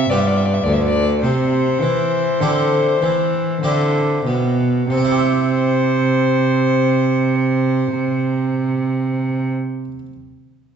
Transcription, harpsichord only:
0.11 G2 B3 F4 G4
0.66 D2
1.24 C3
1.83 E3
2.42 D3 C4 E4 G4
3.02 E3
3.63 D3 C4 E4 G4
4.27 B2
4.90 C3
4.97 C4
5.04 E4
5.12 G4
5.19 E5

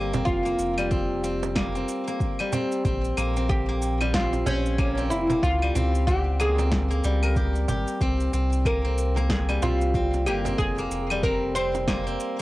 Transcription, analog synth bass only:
Already playing: G1
0.27 F1
0.59 F1
2.85 A#1
3.17 A#1
4.46 A#1
5.11 F1
5.43 C#2
5.75 C#2
7.04 C#2
7.69 G#1
8.01 C2
8.33 C2
9.62 C2
10.27 G1
10.59 F1
10.91 F1

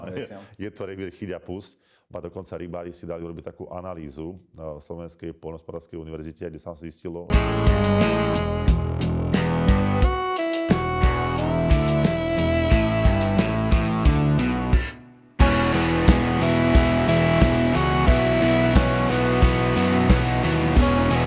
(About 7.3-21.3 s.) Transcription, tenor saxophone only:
7.35 G#3
9.37 B3
10.04 F#4
10.38 E4
10.72 F#4
11.39 E4
15.41 C#4
15.74 B3
16.09 B3
16.43 E4
17.08 E4
17.76 F#4
18.07 E4
18.77 C#4
19.10 B3
20.82 C#4
21.16 B3

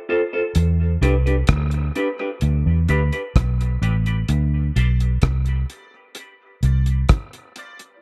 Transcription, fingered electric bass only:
0.56 E2
1.01 C2
1.49 D2
2.42 D2
2.66 E2
2.89 D2
3.36 B1
3.82 A1
4.29 D2
4.76 B1
5.23 C2
6.63 C2

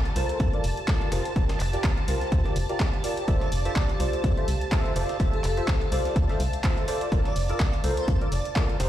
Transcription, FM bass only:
0.16 C2
0.40 F2
0.64 F1
1.12 F1
1.36 F1
1.60 F1
1.84 C2
2.08 C2
2.32 D2
2.56 F1
3.28 F1
3.52 F1
3.76 C2
4.00 C2
4.24 F2
4.48 C2
4.96 F1
5.20 F1
5.44 F1
5.68 C2
5.92 C2
6.16 D2
6.40 C2
7.12 F1
7.36 F1
7.60 C2
7.84 C2
8.08 F2
8.32 F1
8.80 F1

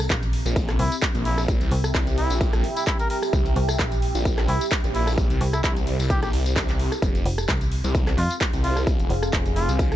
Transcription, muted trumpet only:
0.79 E4
1.25 E4
2.18 E4
2.76 E4
2.87 E4
3.00 A#4
3.10 A#4
4.49 E4
4.95 E4
5.53 E4
5.64 E4
6.10 G4
6.23 G4
8.18 F4
8.64 F4
9.56 F4

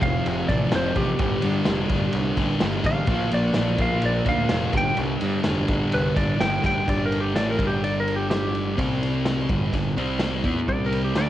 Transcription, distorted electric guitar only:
Already playing: F2 C3 F3
0.48 C3 F3
0.70 F2 C3 F3
0.94 C3 F3
1.17 G2 D3 G3
1.42 D3 G3
1.65 G2 D3 G3
2.37 D3 G3
2.60 G2 D3 G3
2.84 D3 G3
3.08 A#2 F3 A#3
3.32 F3 A#3
3.54 A#2 F3 A#3
4.25 F3 A#3
4.50 A#2 F3 A#3
4.74 G2 D3 G3
4.96 G2 D3 G3
5.22 D3 G3
5.46 G2 D3 G3
6.16 D3 G3
6.40 G2 D3 G3
6.63 D3 G3
6.88 G2 D3 G3
7.35 A2 E3 A3
7.58 G2 D3 G3
8.75 C3 G3 C4
9.50 G2 D3 G3
9.75 G2 D3
9.97 C3 G3 C4
10.45 E3 B3 E4
10.68 C3 G3 C4
11.15 D3 A3 D4

